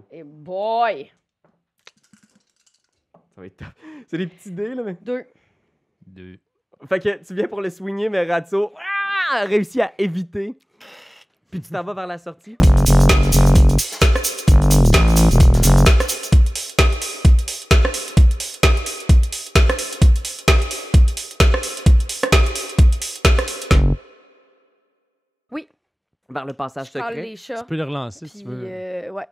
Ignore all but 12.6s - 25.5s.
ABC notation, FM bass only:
X:1
M:4/4
L:1/16
Q:"Swing 16ths" 1/4=130
K:Edor
V:1 name="FM bass" clef=bass
z2 F,,,4 F,,,4 z6 | G,,,4 z3 E,,,3 F,,,2 z4 | z16 | z16 |
z16 | z16 | F,,,2 z12 z2 |]